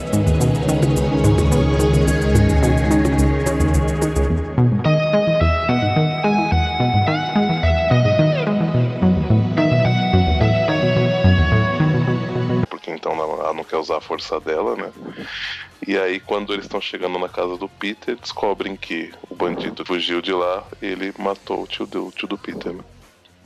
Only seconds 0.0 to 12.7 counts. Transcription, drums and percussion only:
0, 0, Header, 1, 3, 480
1, 0, Start_track
1, 0, Key_signature, 4, "major"
1, 0, Tempo, 555556
1, 1794, Time_signature, 4, 2, 24, 8
1, 10932, End_track
2, 0, Start_track
2, 0, Title_t, "Percussion blips"
2, 713, Note_on_c, 9, 61, 68
2, 799, Note_off_c, 9, 61, 0
2, 1194, Note_on_c, 9, 61, 72
2, 1280, Note_off_c, 9, 61, 0
2, 2034, Note_on_c, 9, 61, 53
2, 2121, Note_off_c, 9, 61, 0
2, 2635, Note_on_c, 9, 61, 74
2, 2721, Note_off_c, 9, 61, 0
2, 2993, Note_on_c, 9, 61, 57
2, 3080, Note_off_c, 9, 61, 0
2, 3473, Note_on_c, 9, 61, 51
2, 3559, Note_off_c, 9, 61, 0
2, 10932, End_track
3, 0, Start_track
3, 0, Title_t, "Drums"
3, 113, Note_on_c, 9, 69, 71
3, 199, Note_off_c, 9, 69, 0
3, 234, Note_on_c, 9, 69, 45
3, 320, Note_off_c, 9, 69, 0
3, 353, Note_on_c, 9, 69, 68
3, 440, Note_off_c, 9, 69, 0
3, 474, Note_on_c, 9, 69, 35
3, 560, Note_off_c, 9, 69, 0
3, 594, Note_on_c, 9, 69, 71
3, 680, Note_off_c, 9, 69, 0
3, 713, Note_on_c, 9, 69, 48
3, 799, Note_off_c, 9, 69, 0
3, 833, Note_on_c, 9, 69, 69
3, 920, Note_off_c, 9, 69, 0
3, 1074, Note_on_c, 9, 69, 72
3, 1160, Note_off_c, 9, 69, 0
3, 1194, Note_on_c, 9, 69, 45
3, 1280, Note_off_c, 9, 69, 0
3, 1313, Note_on_c, 9, 69, 70
3, 1400, Note_off_c, 9, 69, 0
3, 1554, Note_on_c, 9, 69, 73
3, 1641, Note_off_c, 9, 69, 0
3, 1675, Note_on_c, 9, 69, 46
3, 1762, Note_off_c, 9, 69, 0
3, 1795, Note_on_c, 9, 69, 68
3, 1881, Note_off_c, 9, 69, 0
3, 1914, Note_on_c, 9, 69, 33
3, 2001, Note_off_c, 9, 69, 0
3, 2034, Note_on_c, 9, 69, 74
3, 2121, Note_off_c, 9, 69, 0
3, 2154, Note_on_c, 9, 69, 46
3, 2240, Note_off_c, 9, 69, 0
3, 2275, Note_on_c, 9, 69, 73
3, 2362, Note_off_c, 9, 69, 0
3, 2396, Note_on_c, 9, 69, 33
3, 2482, Note_off_c, 9, 69, 0
3, 2515, Note_on_c, 9, 69, 71
3, 2601, Note_off_c, 9, 69, 0
3, 2635, Note_on_c, 9, 69, 46
3, 2721, Note_off_c, 9, 69, 0
3, 2754, Note_on_c, 9, 69, 71
3, 2840, Note_off_c, 9, 69, 0
3, 2993, Note_on_c, 9, 69, 71
3, 3080, Note_off_c, 9, 69, 0
3, 3113, Note_on_c, 9, 69, 48
3, 3199, Note_off_c, 9, 69, 0
3, 3232, Note_on_c, 9, 69, 71
3, 3319, Note_off_c, 9, 69, 0
3, 3353, Note_on_c, 9, 69, 35
3, 3439, Note_off_c, 9, 69, 0
3, 3473, Note_on_c, 9, 69, 72
3, 3559, Note_off_c, 9, 69, 0
3, 3593, Note_on_c, 9, 69, 48
3, 3679, Note_off_c, 9, 69, 0
3, 10932, End_track
0, 0, End_of_file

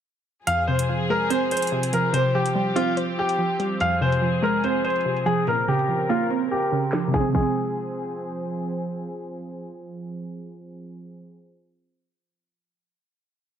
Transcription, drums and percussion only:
0, 0, Header, 1, 2, 480
1, 0, Start_track
1, 0, Key_signature, -4, "minor"
1, 0, Tempo, 416667
1, 544, Time_signature, 4, 2, 24, 8
1, 15665, End_track
2, 0, Start_track
2, 0, Title_t, "Drums"
2, 543, Note_on_c, 9, 42, 72
2, 658, Note_off_c, 9, 42, 0
2, 910, Note_on_c, 9, 42, 71
2, 1025, Note_off_c, 9, 42, 0
2, 1504, Note_on_c, 9, 42, 75
2, 1619, Note_off_c, 9, 42, 0
2, 1743, Note_on_c, 9, 42, 61
2, 1807, Note_off_c, 9, 42, 0
2, 1807, Note_on_c, 9, 42, 62
2, 1871, Note_off_c, 9, 42, 0
2, 1871, Note_on_c, 9, 42, 59
2, 1927, Note_off_c, 9, 42, 0
2, 1927, Note_on_c, 9, 42, 61
2, 2042, Note_off_c, 9, 42, 0
2, 2110, Note_on_c, 9, 42, 74
2, 2223, Note_off_c, 9, 42, 0
2, 2223, Note_on_c, 9, 42, 80
2, 2338, Note_off_c, 9, 42, 0
2, 2463, Note_on_c, 9, 42, 76
2, 2578, Note_off_c, 9, 42, 0
2, 2830, Note_on_c, 9, 42, 71
2, 2945, Note_off_c, 9, 42, 0
2, 3183, Note_on_c, 9, 42, 74
2, 3298, Note_off_c, 9, 42, 0
2, 3423, Note_on_c, 9, 42, 71
2, 3538, Note_off_c, 9, 42, 0
2, 3790, Note_on_c, 9, 42, 71
2, 3905, Note_off_c, 9, 42, 0
2, 4143, Note_on_c, 9, 42, 82
2, 4259, Note_off_c, 9, 42, 0
2, 4382, Note_on_c, 9, 42, 75
2, 4497, Note_off_c, 9, 42, 0
2, 4750, Note_on_c, 9, 42, 74
2, 4865, Note_off_c, 9, 42, 0
2, 5342, Note_on_c, 9, 42, 73
2, 5458, Note_off_c, 9, 42, 0
2, 5583, Note_on_c, 9, 42, 63
2, 5647, Note_off_c, 9, 42, 0
2, 5647, Note_on_c, 9, 42, 65
2, 5710, Note_off_c, 9, 42, 0
2, 5710, Note_on_c, 9, 42, 60
2, 5767, Note_off_c, 9, 42, 0
2, 5767, Note_on_c, 9, 42, 59
2, 5882, Note_off_c, 9, 42, 0
2, 5951, Note_on_c, 9, 42, 74
2, 6064, Note_off_c, 9, 42, 0
2, 6064, Note_on_c, 9, 42, 80
2, 6179, Note_off_c, 9, 42, 0
2, 6303, Note_on_c, 9, 42, 75
2, 6418, Note_off_c, 9, 42, 0
2, 6670, Note_on_c, 9, 42, 72
2, 6785, Note_off_c, 9, 42, 0
2, 7023, Note_on_c, 9, 42, 72
2, 7138, Note_off_c, 9, 42, 0
2, 7263, Note_on_c, 9, 42, 72
2, 7378, Note_off_c, 9, 42, 0
2, 7630, Note_on_c, 9, 42, 70
2, 7745, Note_off_c, 9, 42, 0
2, 7979, Note_on_c, 9, 39, 81
2, 7983, Note_on_c, 9, 38, 103
2, 7983, Note_on_c, 9, 42, 79
2, 8094, Note_off_c, 9, 39, 0
2, 8098, Note_off_c, 9, 38, 0
2, 8098, Note_off_c, 9, 42, 0
2, 8223, Note_on_c, 9, 36, 106
2, 8224, Note_on_c, 9, 38, 86
2, 8339, Note_off_c, 9, 36, 0
2, 8339, Note_off_c, 9, 38, 0
2, 8463, Note_on_c, 9, 36, 107
2, 8463, Note_on_c, 9, 49, 87
2, 8579, Note_off_c, 9, 36, 0
2, 8579, Note_off_c, 9, 49, 0
2, 15665, End_track
0, 0, End_of_file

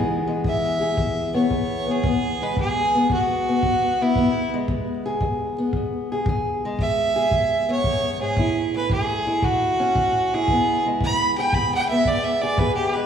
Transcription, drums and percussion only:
0, 0, Header, 1, 2, 480
1, 0, Start_track
1, 0, Key_signature, 4, "major"
1, 0, Tempo, 527704
1, 1856, Time_signature, 4, 2, 24, 8
1, 11871, End_track
2, 0, Start_track
2, 0, Title_t, "Drums"
2, 404, Note_on_c, 9, 36, 65
2, 495, Note_off_c, 9, 36, 0
2, 886, Note_on_c, 9, 36, 67
2, 977, Note_off_c, 9, 36, 0
2, 1369, Note_on_c, 9, 36, 62
2, 1460, Note_off_c, 9, 36, 0
2, 1852, Note_on_c, 9, 36, 75
2, 1943, Note_off_c, 9, 36, 0
2, 2334, Note_on_c, 9, 36, 63
2, 2425, Note_off_c, 9, 36, 0
2, 2817, Note_on_c, 9, 36, 68
2, 2908, Note_off_c, 9, 36, 0
2, 3299, Note_on_c, 9, 36, 65
2, 3390, Note_off_c, 9, 36, 0
2, 3780, Note_on_c, 9, 36, 69
2, 3871, Note_off_c, 9, 36, 0
2, 4258, Note_on_c, 9, 36, 60
2, 4349, Note_off_c, 9, 36, 0
2, 4736, Note_on_c, 9, 36, 65
2, 4827, Note_off_c, 9, 36, 0
2, 5212, Note_on_c, 9, 36, 60
2, 5303, Note_off_c, 9, 36, 0
2, 5693, Note_on_c, 9, 36, 77
2, 5784, Note_off_c, 9, 36, 0
2, 6174, Note_on_c, 9, 36, 62
2, 6265, Note_off_c, 9, 36, 0
2, 6652, Note_on_c, 9, 36, 64
2, 6743, Note_off_c, 9, 36, 0
2, 7132, Note_on_c, 9, 36, 64
2, 7223, Note_off_c, 9, 36, 0
2, 7610, Note_on_c, 9, 36, 69
2, 7701, Note_off_c, 9, 36, 0
2, 8092, Note_on_c, 9, 36, 62
2, 8183, Note_off_c, 9, 36, 0
2, 8572, Note_on_c, 9, 36, 66
2, 8663, Note_off_c, 9, 36, 0
2, 9053, Note_on_c, 9, 36, 61
2, 9144, Note_off_c, 9, 36, 0
2, 9532, Note_on_c, 9, 36, 69
2, 9622, Note_off_c, 9, 36, 0
2, 10011, Note_on_c, 9, 36, 66
2, 10101, Note_off_c, 9, 36, 0
2, 10486, Note_on_c, 9, 36, 71
2, 10576, Note_off_c, 9, 36, 0
2, 10962, Note_on_c, 9, 36, 64
2, 11053, Note_off_c, 9, 36, 0
2, 11441, Note_on_c, 9, 36, 80
2, 11532, Note_off_c, 9, 36, 0
2, 11871, End_track
0, 0, End_of_file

